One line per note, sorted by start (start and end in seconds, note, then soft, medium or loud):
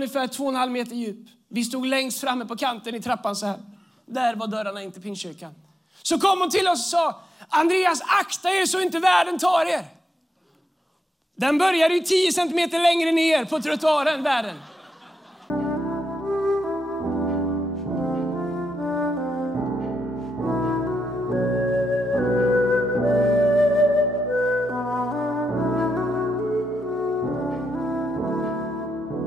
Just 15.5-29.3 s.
15.50 16.99 C2 soft
15.50 16.99 E3 soft
15.50 17.00 G3 soft
15.50 15.79 D4 soft
15.50 17.01 D4 soft
15.50 17.01 E4 soft
15.77 16.22 E4 medium
16.20 16.65 G4 medium
16.64 17.08 E4 medium
17.00 17.86 E2 soft
17.00 17.86 E3 soft
17.00 17.87 G3 soft
17.00 17.88 B3 soft
17.05 17.64 D4 medium
17.05 17.88 E4 soft
17.86 19.54 D2 soft
17.86 19.54 F3 soft
17.86 19.55 A3 soft
17.86 19.56 D4 soft
17.91 18.34 C4 medium
17.91 19.56 E4 soft
18.33 18.76 F4 medium
18.76 19.18 D4 medium
19.17 19.60 C4 soft
19.54 20.38 C2 soft
19.54 20.39 G3 soft
19.54 20.39 A3 soft
19.59 20.40 D4 soft
19.59 20.41 E4 soft
20.37 21.26 B1 soft
20.37 21.28 D3 soft
20.37 21.28 F#3 soft
20.37 21.30 B3 soft
20.42 20.88 E4 medium
20.42 21.31 F#4 soft
20.87 21.33 F#4 medium
21.28 22.12 B1 soft
21.28 22.13 D3 soft
21.28 22.15 F#3 soft
21.28 22.15 B3 soft
21.32 22.16 F#4 soft
21.32 22.20 C#5 medium
22.13 22.93 B1 soft
22.13 22.97 D3 soft
22.13 22.95 G3 soft
22.17 22.97 B3 soft
22.17 22.99 F#4 soft
22.17 23.01 B4 medium
22.94 25.47 B1 soft
22.94 25.48 G3 soft
22.94 25.48 A3 soft
22.99 25.49 B3 soft
22.99 25.50 E4 soft
22.99 24.03 D5 medium
24.27 24.71 B4 medium
24.70 25.13 B3 medium
25.12 25.53 D4 medium
25.48 27.21 B1 soft
25.48 27.21 F#3 soft
25.48 27.22 A3 soft
25.48 27.23 C#4 soft
25.53 27.23 D4 soft
25.53 25.98 E4 medium
25.97 26.41 F#4 medium
26.39 26.84 A4 medium
26.83 27.29 F#4 medium
27.22 28.16 C2 soft
27.22 28.16 E3 soft
27.22 28.17 A#3 soft
27.22 28.17 C4 soft
27.27 27.76 D4 medium
27.27 28.18 D4 soft
27.75 28.21 E4 medium
28.15 29.08 D2 soft
28.15 29.09 F#3 soft
28.15 29.11 A3 soft
28.20 29.12 B3 soft
28.20 29.13 D4 soft
28.20 28.84 E4 medium
29.10 29.26 D2 soft
29.10 29.26 F#3 soft
29.10 29.26 A3 soft
29.10 29.26 B3 soft
29.15 29.26 D4 soft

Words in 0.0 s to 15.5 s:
ungefär 2,5 meter djup. Vi stod längst framme på kanten i trappan så här. Där var dörrarna in till Pingstkyrkan. Så kom hon till oss och sa, Andreas akta er så inte världen tar er. Den började ju 10 centimeter längre ner på trottoaren, världen.